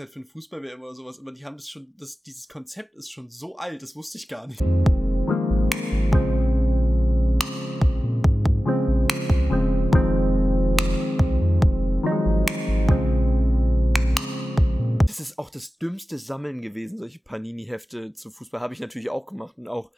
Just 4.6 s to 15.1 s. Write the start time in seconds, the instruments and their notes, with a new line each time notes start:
Already playing: synth keys D#3 F3 G#3 A#3 C4
4.65 sub bass F2
4.86 sub bass F1, kick
5.27 synth keys D#3 F3 G#3 A#3
5.50 sub bass G#1
5.72 finger snap
5.91 sub bass G#1
6.12 sub bass A#1, synth keys C#3 F3 G#3 C4, kick
7.41 finger snap
7.81 sub bass A#1, kick
8.03 sub bass A#2
8.24 sub bass G#2, kick
8.46 kick
8.65 synth keys C#3 F3 G#3 C4
8.87 sub bass A#1
9.10 finger snap
9.30 sub bass C#2, kick
9.50 sub bass E1, synth keys C#3 F3 G#3 C4
9.92 sub bass F1, synth keys D#3 F3 G#3 C4, kick
10.79 finger snap
11.19 sub bass C2, kick
11.41 sub bass F2
11.62 sub bass F1, kick
12.03 synth keys D#3 F3 F#3 D#4
12.12 synth keys G#3
12.25 sub bass G#1
12.48 finger snap
12.68 sub bass G#1
12.88 sub bass A#1, synth keys C#3 F3 G#3 C4, kick
13.96 finger snap
14.17 finger snap
14.57 sub bass A#1, kick
14.79 sub bass A#2
15.00 kick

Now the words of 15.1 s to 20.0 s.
Das ist auch das dümmste Sammeln gewesen, solche Panini-Hefte zu Fußball. Habe ich natürlich auch gemacht und auch.